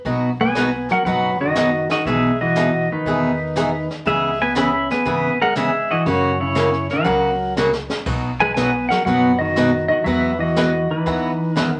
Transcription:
0.05 B1 B2 F#3 B3 D#4 F#4, brush sweep, kick
0.41 B3 B4 G#5
0.55 B2 F#3 B3 D#4 F#4, snare, hi-hat pedal
0.89 F#3 F#5, snare
0.93 A#4
1.05 F#1 B2 F#3 B3 D#4 F#4 B4 F#5, brush sweep, kick
1.41 D#3 F#4 D#5
1.55 B2 F#3 B3 D#4 F#4, snare, hi-hat pedal
1.89 D#3 F#4 D#5, snare
2.05 B1 B2 E3 G#3 B3 D#4 G#4 E5, brush sweep, kick
2.41 E3 F#4 D#5
2.55 B2 E3 B3 D#4 G#4, snare, hi-hat pedal
2.92 D#3 D#4 B4
3.06 E2 B2 E3 B3 D#4 G#4, brush sweep, kick
3.56 B2 E3 B3 D#4 G#4, snare, hi-hat pedal
3.90 snare
4.06 C#2 C#3 E3 G#3 B3 C#4 G#4 E5, brush sweep, kick
4.42 B3 B4 G#5
4.55 C#3 E3 B3 C#4 G#4 E5 B5, snare, hi-hat pedal
4.90 B3 B4 G#5, snare
5.05 G#1 C#3 E3 B3 C#4 G#4, brush sweep, kick
5.42 G#3 A#4 F#5
5.55 C#3 E3 G#3 B3 C#4 G#4 E5, snare, hi-hat pedal
5.91 E3 F#4 D#5
6.06 F#2 C#3 F#3 A#3 C#4 F#4 C#5, brush sweep, kick
6.40 C#3 E4 C#5
6.55 C#3 F#3 A#3 C#4 F#4, snare, hi-hat pedal
6.73 snare
6.89 F#3 A#4 F#5, snare
7.04 C#2 C#3 F#3 A#3 C#4 F#4, brush sweep, kick
7.56 C#3 F#3 A#3 C#4 F#4, snare, hi-hat pedal
7.73 snare
7.90 snare
8.06 B1 B2 F#3 B3 D#4 F#4, brush sweep, kick, crash
8.40 G#3 B4 G#5
8.54 B2 F#3 B3 D#4 F#4 B4 G#5, snare, hi-hat pedal
8.89 F#3 A#4 F#5, snare
9.06 F#1 B2 F#3 B3 D#4 F#4 B4, brush sweep, kick
9.39 D#3 F#4 D#5
9.56 B2 F#3 B3 D#4 F#4, snare, hi-hat pedal
9.88 D#3 F#4 D#5
10.04 E2 E3 F#3 B3 F#4 B4 E5, brush sweep, kick
10.39 E3 F#4 D#5
10.56 E3 F#3 B3 F#4 B4, snare, hi-hat pedal
10.91 E3 D#4 B4
11.06 D#2 E3 F#3 B3 F#4 B4, brush sweep, kick
11.55 E2 D#3 E3 F#3 B3 F#4 A#4 B4, snare, hi-hat pedal

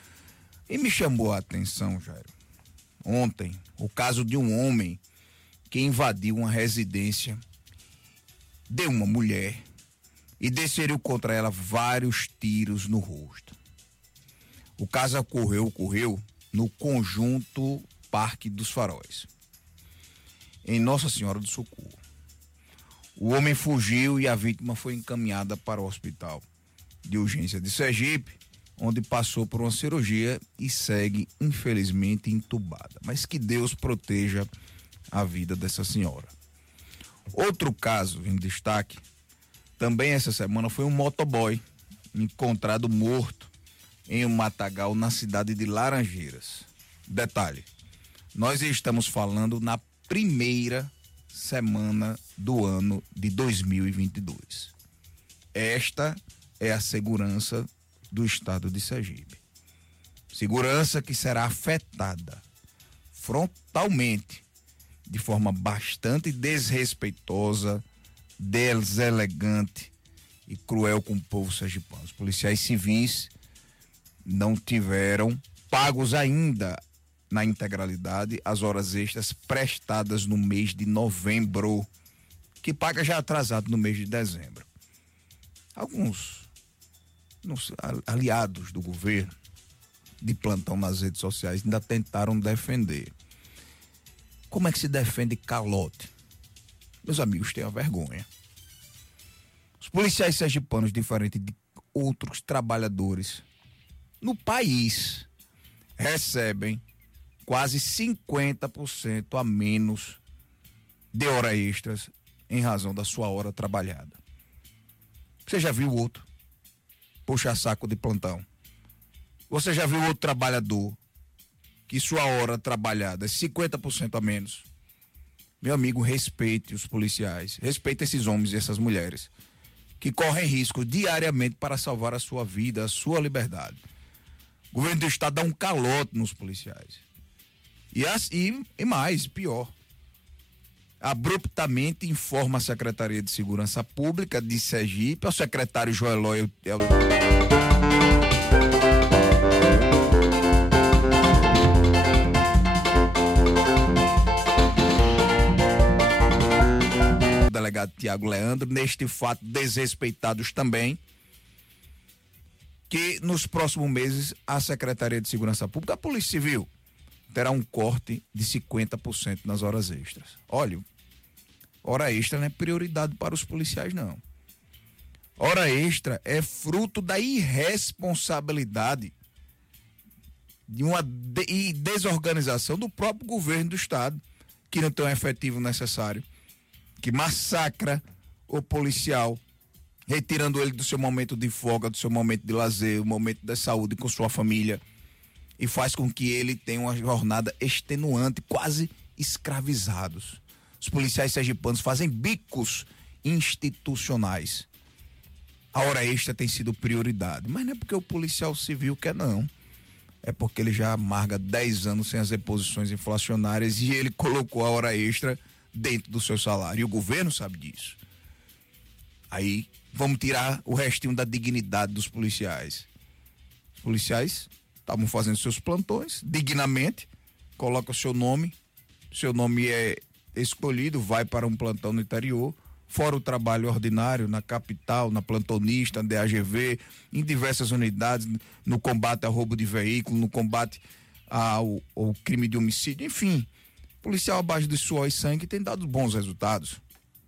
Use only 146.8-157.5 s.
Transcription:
146.81 closed hi-hat
146.90 G2 F4 D5, kick, closed hi-hat
147.01 cross-stick
147.10 D4 G4 B4 D#5, closed hi-hat
147.20 G2 D4 G4 B4, closed hi-hat
147.30 kick, closed hi-hat
147.41 cross-stick
147.50 D3 D4 G4 A4 B4 F5, closed hi-hat, high conga, low conga
147.61 closed hi-hat
147.70 kick, cross-stick, closed hi-hat, high conga
147.82 D3
147.90 D4 G4 B4, closed hi-hat
148.01 D4 G4 B4, cross-stick, closed hi-hat, high conga
148.11 kick, closed hi-hat, low conga
148.21 D4 G4 B4
148.31 cross-stick, closed hi-hat, low conga
148.41 closed hi-hat
148.51 C3 A#4 G5, kick, closed hi-hat
148.61 cross-stick
148.71 E4 G4 C5 E5, closed hi-hat
148.81 C3 E4 G4 C5 E5, closed hi-hat
148.91 kick, closed hi-hat
149.02 cross-stick
149.11 G2 E4 F4 G4 C5 D5, closed hi-hat, high conga, low conga
149.21 D5, closed hi-hat
149.29 D5, kick, cross-stick, closed hi-hat, high conga
149.36 D5
149.42 G2 D5
149.49 E4 G4 C5 D5, closed hi-hat
149.61 E4 G4 C5, cross-stick, closed hi-hat, high conga
149.72 kick, closed hi-hat, low conga
149.81 C3 E4 G4 C5
149.92 D4 A#4, cross-stick, closed hi-hat, low conga
150.02 closed hi-hat
150.12 F2 C4 A4, kick, closed hi-hat
150.22 cross-stick
150.32 F4 A4 C5, closed hi-hat
150.42 F2 F4 A4 C5, closed hi-hat
150.52 kick, closed hi-hat
150.71 C3 F4 A4 C5, closed hi-hat, high conga, low conga
150.83 closed hi-hat
150.92 kick, cross-stick, closed hi-hat, high conga
151.03 C3
151.11 F4 A4 C5, closed hi-hat, low conga
151.22 F4 A4 C5, cross-stick, closed hi-hat, high conga
151.33 D#2, kick, closed hi-hat, low conga
151.43 F4 A4 C5, high conga
151.52 F2, snare, low conga
151.63 floor tom, low conga
151.74 F2, kick, closed hi-hat
151.84 cross-stick
151.93 F4 A4 C5, closed hi-hat
152.04 C3 F4 A4 C5, closed hi-hat
152.14 kick, cross-stick, closed hi-hat, low conga
152.24 F2, high conga
152.34 F4 A4 C5, closed hi-hat, low conga
152.45 closed hi-hat
152.54 kick, closed hi-hat, high conga
152.65 F4 A4 C5
152.75 closed hi-hat, high conga
152.85 F4 A4 C5, cross-stick, closed hi-hat
152.95 F2, kick, closed hi-hat
153.15 F2 F4 A4 C5, cross-stick, closed hi-hat
153.26 closed hi-hat
153.35 F2, kick, closed hi-hat
153.46 cross-stick
153.56 F4 A4 C5, closed hi-hat
153.65 C3 F4 A4 C5, closed hi-hat
153.77 kick, cross-stick, closed hi-hat, low conga
153.87 F2, high conga
153.96 F4 A4 C5, closed hi-hat, low conga
154.07 closed hi-hat
154.17 kick, closed hi-hat, high conga
154.27 F4 A4 C5
154.37 closed hi-hat
154.46 F4 A4 C5, cross-stick, closed hi-hat
154.57 F2, kick, snare
154.76 F2 F4 A4 C5, snare, low conga
154.89 snare
154.98 A#2, kick, crash
155.18 D4 F4 A#4, cross-stick, closed hi-hat, high conga
155.28 A#2 D4 F4 A#4, closed hi-hat
155.39 kick, closed hi-hat
155.48 high conga
155.58 A#2 D4 F4 A#4 C5, closed hi-hat, low conga
155.69 closed hi-hat
155.79 D5, kick, closed hi-hat
155.89 high conga
155.99 D4 F4 A#4 D5, cross-stick, closed hi-hat
156.09 D4 F4 A#4, closed hi-hat
156.20 A#2, kick, closed hi-hat
156.29 A#2, cross-stick, high conga
156.40 A#2, cross-stick, closed hi-hat, low conga
156.50 D4 F4 A#4, closed hi-hat
156.59 B2 F5, kick, closed hi-hat
156.80 D4 G4 B4, cross-stick, closed hi-hat, high conga
156.90 B2 D4 G4 B4, closed hi-hat
157.00 F5, kick, closed hi-hat
157.11 high conga
157.20 B2 D4 G4 B4 D#5, closed hi-hat, low conga
157.32 closed hi-hat
157.41 D5, kick, closed hi-hat

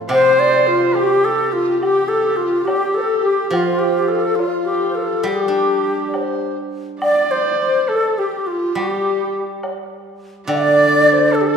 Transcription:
Already playing: A2 F3 A3 C4 F4
0.09 C3 C5, high woodblock
0.39 D5
0.67 F4
0.95 G4
1.25 A4
1.52 F4
1.81 G4, high woodblock
2.08 A4
2.13 A4
2.36 F4
2.42 F4
2.65 G4, high woodblock, low woodblock
2.69 G4
2.94 A4 C5
3.01 A4
3.23 G4
3.51 F3 F4, high woodblock
3.55 F4
3.79 G4
3.83 G4
4.08 A4
4.12 G4 A4
4.20 A4
4.25 A4
4.35 F4, low woodblock
4.39 F4
4.65 G4
4.89 C5
4.95 A4 C5
5.03 A4
5.23 G3 G4, high woodblock
5.48 D4
6.07 D5
6.14 C5, high woodblock, low woodblock
7.02 D5, high woodblock
7.31 C5
7.59 C5
7.89 A4 C5
7.96 A4
8.18 G4
8.47 F4 G4
8.53 F4
8.75 G3 G4, high woodblock
9.63 high woodblock, low woodblock
10.47 D3 D5, high woodblock
10.55 F5
10.62 D5
11.13 C5
11.33 A4
11.41 G4
11.47 A4

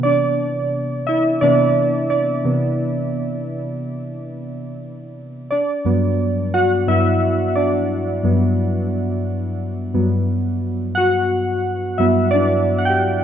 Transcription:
Already playing: C3 E3 B3
0.03 D4 D5
1.07 E4 E5
1.41 C3 E3 B3 D4 D5
2.10 D4 D5
2.44 C3 E3 B3
5.51 D4 D5
5.85 G2 F#3 B3
6.54 F#4 F#5
6.87 G2 F#3 B3 E4 E5
7.48 E5
7.55 D4 D5
8.23 G2 F#3 B3
9.94 G2 F#3 B3
10.95 F#4 F#5
11.98 G2 F#3 B3 E4 E5
12.31 D4 D5
12.78 F#5
12.85 G5
12.89 G4

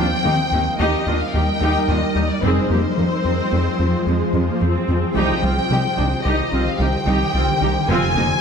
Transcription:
Already playing: D#2 G3 D#4 A#4 D#5 G5
0.24 D#2 D#3 D#4 G4
0.52 D#2 A#3 D#4
0.79 D#2 D#4 G4 D#5
1.06 D#2 D4 F4
1.20 F5
1.34 D#2 D#4 G4 G5
1.61 D#2 D#4 G4
1.88 D#2 D4 F4 D#5
2.15 D#2 D#4 G4
2.31 D5
2.42 F1 F2 F3 C4 F4 G#4 C5
2.70 F2 A#3 G4
2.98 F2 F3 C4
3.25 F2
3.52 F2
3.80 F2
4.07 F2 G#3
4.33 F2
4.48 A#3
4.61 F2 C4
4.89 F2
5.16 C2 D3 D#3 D#4 G4 G5
5.43 C2 C4 F4
5.70 C2 C3 D#4 G4
5.98 C2 D4 D#4
6.25 C2 D#4 G4 D#5
6.52 C2 C4 F4
6.67 F5
6.80 C2 D#4 G4 G5
7.07 C2 D#4 G4
7.34 C2 C4 F4
7.61 C2 D#4 G4
7.88 F1 F2 F3 C4 F4 C5 G#5
8.16 F2 A#3 D#4

